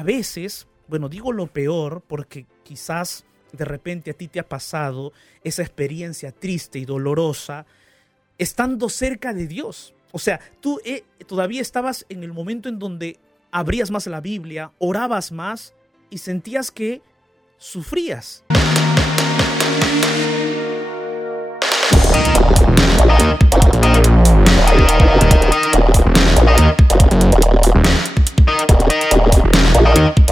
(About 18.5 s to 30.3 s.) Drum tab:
CC |----------------|----------------|x---------------|----------------|
HH |--x---x---x---x-|----------------|xxxxx-o-x-x-x--x|xxxxx-o-x-x-x--x|
SD |o-o-o-o-o-o-o-o-|-------------ooo|--------o-------|--------o-------|
BD |o---o---o---o---|----------------|o-----o-------o-|o----------o-o--|

CC |----------------|----------------|----------------|
HH |xxxxx-o-x-x-x--x|xxxxx-o-x-x-x--x|xxxxx-o-x-x-x--x|
SD |--------o-------|--------o-------|--------o-------|
BD |o-----o-------o-|o----------o-o--|o-----o-------o-|